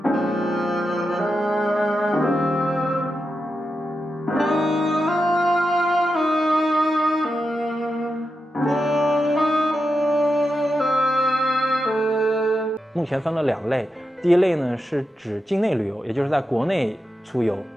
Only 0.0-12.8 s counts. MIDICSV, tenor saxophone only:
0, 0, Header, 1, 2, 480
1, 0, Start_track
1, 0, Tempo, 1065719
1, 17, Time_signature, 4, 2, 24, 8
1, 5752, End_track
2, 0, Start_track
2, 0, Title_t, "Tenor saxophone"
2, 0, Program_c, 0, 66
2, 55, Note_on_c, 0, 53, 73
2, 539, Note_on_c, 0, 56, 76
2, 546, Note_off_c, 0, 53, 0
2, 1007, Note_on_c, 0, 60, 68
2, 1014, Note_off_c, 0, 56, 0
2, 1476, Note_off_c, 0, 60, 0
2, 1975, Note_on_c, 0, 63, 81
2, 2287, Note_on_c, 0, 65, 85
2, 2294, Note_off_c, 0, 63, 0
2, 2771, Note_on_c, 0, 63, 80
2, 2777, Note_off_c, 0, 65, 0
2, 3265, Note_on_c, 0, 58, 64
2, 3272, Note_off_c, 0, 63, 0
2, 3724, Note_off_c, 0, 58, 0
2, 3906, Note_on_c, 0, 62, 84
2, 4220, Note_on_c, 0, 63, 87
2, 4227, Note_off_c, 0, 62, 0
2, 4363, Note_off_c, 0, 63, 0
2, 4381, Note_on_c, 0, 62, 89
2, 4864, Note_on_c, 0, 60, 82
2, 4871, Note_off_c, 0, 62, 0
2, 5341, Note_on_c, 0, 57, 75
2, 5348, Note_off_c, 0, 60, 0
2, 5719, Note_off_c, 0, 57, 0
2, 5752, End_track
0, 0, End_of_file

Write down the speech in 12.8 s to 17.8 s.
目前分了两类。第一类呢是指境内旅游，也就是在国内出游；